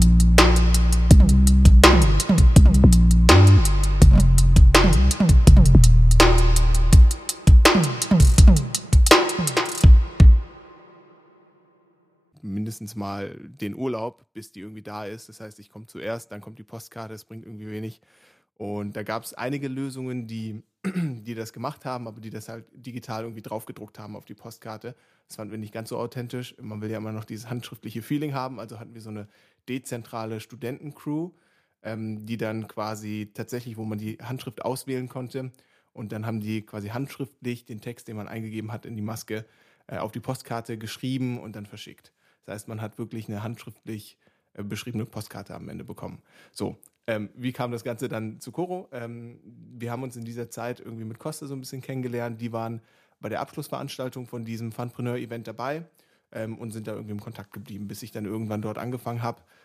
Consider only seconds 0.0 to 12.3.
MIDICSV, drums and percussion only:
0, 0, Header, 1, 2, 480
1, 0, Start_track
1, 0, Tempo, 363636
1, 1463, Time_signature, 4, 2, 24, 8
1, 16268, End_track
2, 0, Start_track
2, 0, Title_t, "Drums"
2, 23, Note_on_c, 9, 42, 69
2, 155, Note_off_c, 9, 42, 0
2, 263, Note_on_c, 9, 42, 40
2, 395, Note_off_c, 9, 42, 0
2, 503, Note_on_c, 9, 38, 127
2, 503, Note_on_c, 9, 42, 82
2, 635, Note_off_c, 9, 38, 0
2, 635, Note_off_c, 9, 42, 0
2, 742, Note_on_c, 9, 42, 38
2, 874, Note_off_c, 9, 42, 0
2, 982, Note_on_c, 9, 42, 75
2, 1114, Note_off_c, 9, 42, 0
2, 1221, Note_on_c, 9, 42, 41
2, 1353, Note_off_c, 9, 42, 0
2, 1461, Note_on_c, 9, 36, 127
2, 1462, Note_on_c, 9, 42, 81
2, 1585, Note_on_c, 9, 45, 77
2, 1593, Note_off_c, 9, 36, 0
2, 1594, Note_off_c, 9, 42, 0
2, 1702, Note_on_c, 9, 42, 37
2, 1717, Note_off_c, 9, 45, 0
2, 1834, Note_off_c, 9, 42, 0
2, 1942, Note_on_c, 9, 42, 69
2, 2074, Note_off_c, 9, 42, 0
2, 2181, Note_on_c, 9, 36, 113
2, 2183, Note_on_c, 9, 42, 39
2, 2313, Note_off_c, 9, 36, 0
2, 2315, Note_off_c, 9, 42, 0
2, 2423, Note_on_c, 9, 38, 126
2, 2423, Note_on_c, 9, 42, 84
2, 2545, Note_on_c, 9, 45, 81
2, 2555, Note_off_c, 9, 38, 0
2, 2555, Note_off_c, 9, 42, 0
2, 2662, Note_on_c, 9, 42, 39
2, 2677, Note_off_c, 9, 45, 0
2, 2794, Note_off_c, 9, 42, 0
2, 2902, Note_on_c, 9, 42, 71
2, 3026, Note_on_c, 9, 45, 78
2, 3034, Note_off_c, 9, 42, 0
2, 3141, Note_on_c, 9, 36, 66
2, 3143, Note_on_c, 9, 42, 37
2, 3158, Note_off_c, 9, 45, 0
2, 3273, Note_off_c, 9, 36, 0
2, 3275, Note_off_c, 9, 42, 0
2, 3381, Note_on_c, 9, 36, 126
2, 3382, Note_on_c, 9, 42, 76
2, 3504, Note_on_c, 9, 45, 76
2, 3513, Note_off_c, 9, 36, 0
2, 3514, Note_off_c, 9, 42, 0
2, 3621, Note_on_c, 9, 42, 36
2, 3636, Note_off_c, 9, 45, 0
2, 3753, Note_off_c, 9, 42, 0
2, 3862, Note_on_c, 9, 42, 67
2, 3994, Note_off_c, 9, 42, 0
2, 4103, Note_on_c, 9, 42, 38
2, 4235, Note_off_c, 9, 42, 0
2, 4341, Note_on_c, 9, 38, 125
2, 4341, Note_on_c, 9, 42, 79
2, 4473, Note_off_c, 9, 38, 0
2, 4473, Note_off_c, 9, 42, 0
2, 4581, Note_on_c, 9, 42, 37
2, 4713, Note_off_c, 9, 42, 0
2, 4822, Note_on_c, 9, 42, 70
2, 4954, Note_off_c, 9, 42, 0
2, 5062, Note_on_c, 9, 42, 37
2, 5194, Note_off_c, 9, 42, 0
2, 5302, Note_on_c, 9, 36, 125
2, 5303, Note_on_c, 9, 42, 76
2, 5427, Note_on_c, 9, 45, 35
2, 5434, Note_off_c, 9, 36, 0
2, 5435, Note_off_c, 9, 42, 0
2, 5455, Note_off_c, 9, 45, 0
2, 5455, Note_on_c, 9, 45, 44
2, 5483, Note_off_c, 9, 45, 0
2, 5483, Note_on_c, 9, 45, 53
2, 5512, Note_off_c, 9, 45, 0
2, 5512, Note_on_c, 9, 45, 65
2, 5541, Note_on_c, 9, 42, 36
2, 5644, Note_off_c, 9, 45, 0
2, 5673, Note_off_c, 9, 42, 0
2, 5783, Note_on_c, 9, 42, 65
2, 5915, Note_off_c, 9, 42, 0
2, 6022, Note_on_c, 9, 36, 104
2, 6023, Note_on_c, 9, 42, 36
2, 6154, Note_off_c, 9, 36, 0
2, 6155, Note_off_c, 9, 42, 0
2, 6264, Note_on_c, 9, 38, 117
2, 6264, Note_on_c, 9, 42, 79
2, 6386, Note_on_c, 9, 45, 78
2, 6396, Note_off_c, 9, 38, 0
2, 6396, Note_off_c, 9, 42, 0
2, 6505, Note_on_c, 9, 42, 36
2, 6518, Note_off_c, 9, 45, 0
2, 6637, Note_off_c, 9, 42, 0
2, 6744, Note_on_c, 9, 42, 68
2, 6866, Note_on_c, 9, 45, 79
2, 6876, Note_off_c, 9, 42, 0
2, 6982, Note_on_c, 9, 36, 64
2, 6984, Note_on_c, 9, 42, 36
2, 6998, Note_off_c, 9, 45, 0
2, 7114, Note_off_c, 9, 36, 0
2, 7116, Note_off_c, 9, 42, 0
2, 7223, Note_on_c, 9, 36, 121
2, 7223, Note_on_c, 9, 42, 74
2, 7347, Note_on_c, 9, 45, 77
2, 7355, Note_off_c, 9, 36, 0
2, 7355, Note_off_c, 9, 42, 0
2, 7465, Note_on_c, 9, 42, 36
2, 7479, Note_off_c, 9, 45, 0
2, 7597, Note_off_c, 9, 42, 0
2, 7704, Note_on_c, 9, 42, 63
2, 7836, Note_off_c, 9, 42, 0
2, 8067, Note_on_c, 9, 42, 37
2, 8182, Note_off_c, 9, 42, 0
2, 8182, Note_on_c, 9, 38, 115
2, 8182, Note_on_c, 9, 42, 75
2, 8314, Note_off_c, 9, 38, 0
2, 8314, Note_off_c, 9, 42, 0
2, 8424, Note_on_c, 9, 42, 35
2, 8556, Note_off_c, 9, 42, 0
2, 8663, Note_on_c, 9, 42, 70
2, 8795, Note_off_c, 9, 42, 0
2, 8903, Note_on_c, 9, 42, 34
2, 9035, Note_off_c, 9, 42, 0
2, 9143, Note_on_c, 9, 36, 117
2, 9143, Note_on_c, 9, 42, 76
2, 9275, Note_off_c, 9, 36, 0
2, 9275, Note_off_c, 9, 42, 0
2, 9383, Note_on_c, 9, 42, 37
2, 9515, Note_off_c, 9, 42, 0
2, 9623, Note_on_c, 9, 42, 66
2, 9755, Note_off_c, 9, 42, 0
2, 9863, Note_on_c, 9, 36, 102
2, 9863, Note_on_c, 9, 42, 37
2, 9995, Note_off_c, 9, 36, 0
2, 9995, Note_off_c, 9, 42, 0
2, 10102, Note_on_c, 9, 38, 113
2, 10102, Note_on_c, 9, 42, 75
2, 10226, Note_on_c, 9, 45, 84
2, 10234, Note_off_c, 9, 38, 0
2, 10234, Note_off_c, 9, 42, 0
2, 10342, Note_on_c, 9, 42, 36
2, 10358, Note_off_c, 9, 45, 0
2, 10474, Note_off_c, 9, 42, 0
2, 10583, Note_on_c, 9, 42, 68
2, 10706, Note_on_c, 9, 45, 84
2, 10715, Note_off_c, 9, 42, 0
2, 10823, Note_on_c, 9, 36, 59
2, 10823, Note_on_c, 9, 42, 34
2, 10838, Note_off_c, 9, 45, 0
2, 10853, Note_off_c, 9, 42, 0
2, 10853, Note_on_c, 9, 42, 28
2, 10885, Note_off_c, 9, 42, 0
2, 10885, Note_on_c, 9, 42, 22
2, 10917, Note_off_c, 9, 42, 0
2, 10917, Note_on_c, 9, 42, 20
2, 10948, Note_off_c, 9, 42, 0
2, 10948, Note_on_c, 9, 42, 15
2, 10955, Note_off_c, 9, 36, 0
2, 10977, Note_off_c, 9, 42, 0
2, 10977, Note_on_c, 9, 42, 12
2, 11005, Note_off_c, 9, 42, 0
2, 11005, Note_on_c, 9, 42, 10
2, 11035, Note_off_c, 9, 42, 0
2, 11035, Note_on_c, 9, 42, 8
2, 11063, Note_on_c, 9, 36, 119
2, 11064, Note_off_c, 9, 42, 0
2, 11064, Note_on_c, 9, 42, 80
2, 11187, Note_on_c, 9, 45, 81
2, 11195, Note_off_c, 9, 36, 0
2, 11196, Note_off_c, 9, 42, 0
2, 11306, Note_on_c, 9, 42, 38
2, 11319, Note_off_c, 9, 45, 0
2, 11438, Note_off_c, 9, 42, 0
2, 11544, Note_on_c, 9, 42, 68
2, 11676, Note_off_c, 9, 42, 0
2, 11784, Note_on_c, 9, 36, 59
2, 11785, Note_on_c, 9, 42, 38
2, 11916, Note_off_c, 9, 36, 0
2, 11917, Note_off_c, 9, 42, 0
2, 11966, Note_on_c, 9, 42, 82
2, 12025, Note_on_c, 9, 38, 114
2, 12098, Note_off_c, 9, 42, 0
2, 12157, Note_off_c, 9, 38, 0
2, 12265, Note_on_c, 9, 42, 38
2, 12387, Note_on_c, 9, 45, 41
2, 12397, Note_off_c, 9, 42, 0
2, 12505, Note_on_c, 9, 42, 71
2, 12519, Note_off_c, 9, 45, 0
2, 12628, Note_on_c, 9, 38, 37
2, 12637, Note_off_c, 9, 42, 0
2, 12745, Note_on_c, 9, 42, 16
2, 12760, Note_off_c, 9, 38, 0
2, 12787, Note_off_c, 9, 42, 0
2, 12787, Note_on_c, 9, 42, 20
2, 12826, Note_off_c, 9, 42, 0
2, 12826, Note_on_c, 9, 42, 23
2, 12868, Note_off_c, 9, 42, 0
2, 12868, Note_on_c, 9, 42, 25
2, 12904, Note_off_c, 9, 42, 0
2, 12904, Note_on_c, 9, 42, 29
2, 12944, Note_off_c, 9, 42, 0
2, 12944, Note_on_c, 9, 42, 33
2, 12984, Note_on_c, 9, 36, 119
2, 13076, Note_off_c, 9, 42, 0
2, 13116, Note_off_c, 9, 36, 0
2, 13463, Note_on_c, 9, 36, 115
2, 13595, Note_off_c, 9, 36, 0
2, 16268, End_track
0, 0, End_of_file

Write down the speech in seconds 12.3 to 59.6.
mindestens mal den Urlaub, bis die irgendwie da ist. Das heißt, ich komme zuerst, dann kommt die Postkarte, es bringt irgendwie wenig. Und da gab es einige Lösungen, die, die das gemacht haben, aber die das halt digital irgendwie draufgedruckt haben auf die Postkarte. Das fanden wir nicht ganz so authentisch. Man will ja immer noch dieses handschriftliche Feeling haben. Also hatten wir so eine dezentrale Studentencrew, ähm, die dann quasi tatsächlich, wo man die Handschrift auswählen konnte, und dann haben die quasi handschriftlich den Text, den man eingegeben hat, in die Maske äh, auf die Postkarte geschrieben und dann verschickt. Das heißt, man hat wirklich eine handschriftlich äh, beschriebene Postkarte am Ende bekommen. So, ähm, wie kam das Ganze dann zu Coro? Ähm, wir haben uns in dieser Zeit irgendwie mit Costa so ein bisschen kennengelernt. Die waren bei der Abschlussveranstaltung von diesem Funpreneur-Event dabei ähm, und sind da irgendwie im Kontakt geblieben, bis ich dann irgendwann dort angefangen habe,